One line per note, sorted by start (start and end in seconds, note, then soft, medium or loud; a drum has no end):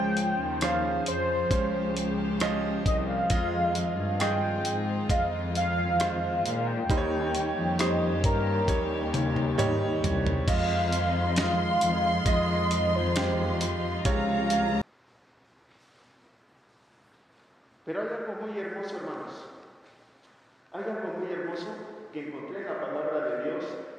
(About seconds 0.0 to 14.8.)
0.00 0.35 C#2 medium
0.00 1.03 C#3 medium
0.00 0.57 F3 medium
0.00 6.84 F3 soft
0.00 0.58 C#4 medium
0.00 3.27 C#4 medium
0.00 1.47 F4 medium
0.00 6.84 G#4 medium
0.00 0.58 C5 medium
0.00 3.28 C5 medium
0.00 0.58 G5 loud
0.17 closed hi-hat medium
0.40 1.03 D#2 medium
0.61 1.47 F3 medium
0.61 1.47 C#4 medium
0.61 1.47 C5 medium
0.61 1.04 F5 loud
0.61 cross-stick medium
0.61 closed hi-hat medium
1.06 1.49 F2 medium
1.06 1.93 C5 medium
1.06 closed hi-hat medium
1.51 2.81 C#2 medium
1.51 2.36 F3 medium
1.51 2.36 C#4 medium
1.51 3.28 G4 medium
1.51 2.36 C5 medium
1.51 kick medium
1.51 closed hi-hat medium
1.97 closed hi-hat medium
2.40 3.26 F3 medium
2.40 3.26 C#4 medium
2.40 3.26 D#5 medium
2.40 cross-stick medium
2.40 closed hi-hat medium
2.86 3.28 C2 medium
2.86 2.96 D#5 loud
2.86 kick medium
2.86 closed hi-hat medium
3.08 4.16 F5 loud
3.30 3.97 F2 medium
3.30 10.43 D#3 medium
3.30 4.16 G#3 medium
3.30 6.85 C4 medium
3.30 6.85 F4 medium
3.30 4.16 F4 medium
3.30 4.16 D#5 medium
3.30 kick medium
3.30 closed hi-hat medium
3.75 closed hi-hat medium
3.99 4.61 G2 medium
4.20 5.05 F4 medium
4.20 5.05 G#4 medium
4.20 5.05 D#5 medium
4.20 5.06 G5 medium
4.20 cross-stick medium
4.20 closed hi-hat medium
4.65 5.07 G#2 medium
4.65 closed hi-hat medium
5.09 6.40 F2 medium
5.09 5.95 G#3 medium
5.09 5.95 F4 medium
5.09 5.95 D#5 medium
5.09 5.25 F5 medium
5.09 kick medium
5.09 closed hi-hat loud
5.55 6.41 F5 loud
5.55 closed hi-hat medium
5.99 6.84 G#3 medium
5.99 6.85 F4 medium
5.99 6.85 C5 medium
5.99 cross-stick loud
5.99 closed hi-hat medium
6.44 6.86 A#2 medium
6.44 6.68 F5 medium
6.44 closed hi-hat medium
6.67 7.81 G5 loud
6.89 7.52 D#2 loud
6.89 8.20 D#3 medium
6.89 7.75 G3 medium
6.89 10.44 G3 medium
6.89 10.44 A#3 medium
6.89 10.44 C#4 medium
6.89 7.75 D#4 medium
6.89 10.44 G4 medium
6.89 6.96 C5 medium
6.89 kick medium
6.89 closed hi-hat medium
6.97 7.78 C#5 medium
7.35 closed hi-hat medium
7.57 8.24 F2 medium
7.79 8.64 G3 medium
7.79 8.64 D#4 medium
7.79 8.64 C5 medium
7.79 8.24 D#5 medium
7.79 cross-stick medium
7.79 closed hi-hat medium
8.24 8.65 G2 medium
8.24 9.10 A#4 medium
8.24 kick medium
8.24 closed hi-hat medium
8.68 9.98 D#2 loud
8.68 9.53 G3 medium
8.68 9.53 D#4 medium
8.68 9.54 C#5 medium
8.68 kick medium
8.68 closed hi-hat loud
8.68 high tom soft
9.14 closed hi-hat medium
9.14 mid tom medium
9.36 mid tom medium
9.58 10.43 G3 medium
9.58 10.43 D#4 medium
9.58 10.43 C#5 loud
9.58 closed hi-hat medium
9.58 mid tom medium
10.03 10.44 C2 loud
10.03 closed hi-hat medium
10.03 floor tom medium
10.27 floor tom medium
10.46 11.78 F2 loud
10.46 14.01 D#3 medium
10.46 14.01 F3 medium
10.46 14.01 G#3 medium
10.46 11.32 G#3 medium
10.46 14.82 D#4 medium
10.46 14.82 F4 medium
10.46 11.32 F4 medium
10.46 11.33 D#5 medium
10.46 11.34 F5 loud
10.46 14.02 C6 medium
10.46 kick loud
10.46 closed hi-hat medium
10.46 crash medium
10.92 closed hi-hat medium
11.36 12.22 G#3 medium
11.36 12.22 F4 medium
11.36 12.22 D#5 medium
11.36 12.30 F5 loud
11.36 snare medium
11.36 closed hi-hat medium
11.81 12.23 F2 medium
11.81 closed hi-hat medium
12.26 14.01 F2 loud
12.26 13.11 G#3 medium
12.26 13.12 F4 medium
12.26 13.12 D#5 medium
12.26 12.97 D#5 loud
12.26 kick medium
12.26 closed hi-hat medium
12.71 closed hi-hat medium
12.96 13.62 C5 medium
13.16 14.01 G#3 medium
13.16 14.01 F4 medium
13.16 14.01 G4 medium
13.16 snare medium
13.16 closed hi-hat medium
13.61 closed hi-hat medium
14.04 14.82 C#2 loud
14.04 14.82 C3 medium
14.04 14.82 C#3 medium
14.04 14.82 F3 medium
14.04 14.82 G#3 medium
14.04 14.82 F4 medium
14.04 14.82 C#5 medium
14.04 14.82 F5 loud
14.04 14.82 A#5 medium
14.04 kick loud
14.04 closed hi-hat medium
14.50 closed hi-hat medium